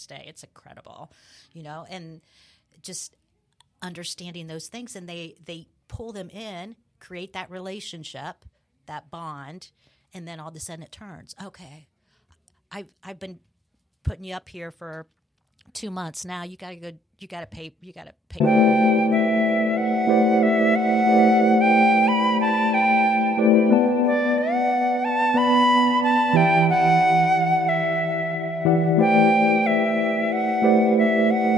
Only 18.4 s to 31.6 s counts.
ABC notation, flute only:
X:1
M:4/4
L:1/16
Q:"Swing 16ths" 1/4=91
K:Ador
V:1 name="Flute"
g4 e4 f4 e2 f2- | f3 g3 b2 a2 g4 z2 | z2 d2 f4 a2 b4 a2 | g2 f6 e6 z2 |
g4 e4 f4 e2 f2 |]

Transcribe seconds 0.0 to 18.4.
stay. It's incredible, you know, and just understanding those things and they they pull them in create that relationship that bond and then all of a sudden it turns okay i've i've been putting you up here for two months now you gotta go you gotta pay you gotta pay